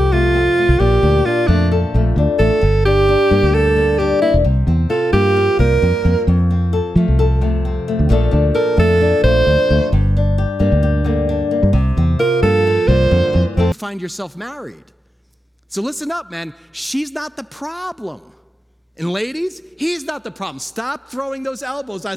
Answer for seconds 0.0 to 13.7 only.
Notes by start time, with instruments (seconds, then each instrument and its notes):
Already playing: fingered electric bass C2, nylon-string guitar F2 F3 A3 C4 A4, alto saxophone G4
0.12 nylon-string guitar C3 A3, alto saxophone F4
0.34 nylon-string guitar C4
0.58 nylon-string guitar A3
0.68 fingered electric bass C2
0.79 fingered electric bass A#1, nylon-string guitar A#2, alto saxophone G4
1.03 fingered electric bass D2, nylon-string guitar D4
1.25 nylon-string guitar D4, alto saxophone F4
1.47 fingered electric bass F2, nylon-string guitar F3 A3, alto saxophone D4
1.71 nylon-string guitar A4
1.94 fingered electric bass A#1, nylon-string guitar F2 A3
2.16 fingered electric bass D2, nylon-string guitar D4
2.39 fingered electric bass A1, nylon-string guitar A3, alto saxophone A4
2.61 fingered electric bass G1, nylon-string guitar G2
2.85 nylon-string guitar D4, alto saxophone G4
3.09 nylon-string guitar D4
3.31 fingered electric bass G2, nylon-string guitar G3 A#3
3.42 fingered electric bass D2
3.54 nylon-string guitar G4, alto saxophone A4
3.76 nylon-string guitar D3 A#3
3.98 nylon-string guitar D4, alto saxophone G4
4.22 nylon-string guitar A#3, alto saxophone E4
4.34 fingered electric bass E1
4.44 fingered electric bass C2, nylon-string guitar C3
4.67 fingered electric bass E2, nylon-string guitar C4
4.90 nylon-string guitar F4, alto saxophone A4
5.12 fingered electric bass G2, nylon-string guitar F3 A#3, alto saxophone G4
5.37 nylon-string guitar F4
5.58 fingered electric bass C2, nylon-string guitar G2 A#3, alto saxophone A#4
5.82 fingered electric bass F2, nylon-string guitar C4
6.04 fingered electric bass F2, nylon-string guitar A#3
6.27 fingered electric bass F2, nylon-string guitar F2
6.50 nylon-string guitar C4
6.73 nylon-string guitar A4
6.95 fingered electric bass F3, nylon-string guitar F3 A3
7.08 fingered electric bass C2
7.19 nylon-string guitar A4
7.41 nylon-string guitar C3 A3
7.65 nylon-string guitar C4
7.88 nylon-string guitar A3
7.99 fingered electric bass D2
8.09 fingered electric bass A#1, nylon-string guitar A#2 F3 A3 D4 A4
8.31 fingered electric bass D2, nylon-string guitar D4
8.54 nylon-string guitar A4, alto saxophone A#4
8.77 fingered electric bass F2, nylon-string guitar F3 A3, alto saxophone A4
9.01 nylon-string guitar D4
9.23 fingered electric bass A#1, nylon-string guitar F2 A3, alto saxophone C5
9.46 fingered electric bass D2, nylon-string guitar D4
9.70 fingered electric bass D2, nylon-string guitar A3
9.92 fingered electric bass G1, nylon-string guitar G2
10.17 nylon-string guitar D4
10.38 nylon-string guitar G4
10.59 fingered electric bass G2, nylon-string guitar G3 A#3
10.72 fingered electric bass D2
10.83 nylon-string guitar G4
11.04 nylon-string guitar D3 A#3
11.29 nylon-string guitar D4
11.51 nylon-string guitar A#3
11.63 fingered electric bass G2
11.73 fingered electric bass C2, nylon-string guitar C3
11.97 fingered electric bass E2, nylon-string guitar C4
12.19 nylon-string guitar F4, alto saxophone A#4
12.42 fingered electric bass G2, nylon-string guitar F3 A#3, alto saxophone A4
12.67 nylon-string guitar F4
12.87 fingered electric bass C2, nylon-string guitar G2 A#3, alto saxophone C5
13.11 fingered electric bass F2, nylon-string guitar D3
13.33 fingered electric bass F2, nylon-string guitar E3
13.57 fingered electric bass F2, nylon-string guitar F2 A3 C4 A4, alto saxophone C4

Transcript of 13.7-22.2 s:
find yourself married. So listen up, man. She's not the problem. And ladies, he's not the problem. Stop throwing those elbows. I